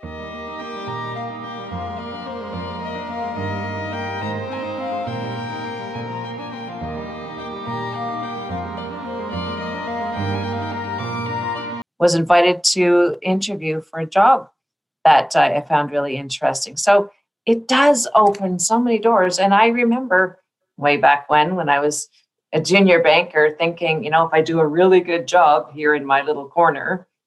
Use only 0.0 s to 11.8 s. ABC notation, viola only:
X:1
M:6/8
L:1/16
Q:3/8=71
K:Eb
V:1 name="Viola"
E, G, B, E B, G, E, G, B, E B, G, | F, A, B, D B, A, F, A, B, D B, A, | E, G, B, E B, G, E, A, C E C A, | E, G, B, E B, G, D, F, B, D B, F, |
E, G, B, E B, G, E, G, B, E B, G, | F, A, B, D B, A, F, A, B, D B, A, | E, G, B, E B, G, F, B, D F D B, |]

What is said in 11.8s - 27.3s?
was invited to interview for a job that I found really interesting. So it does open so many doors. And I remember way back when, when I was a junior banker thinking, you know, if I do a really good job here in my little corner,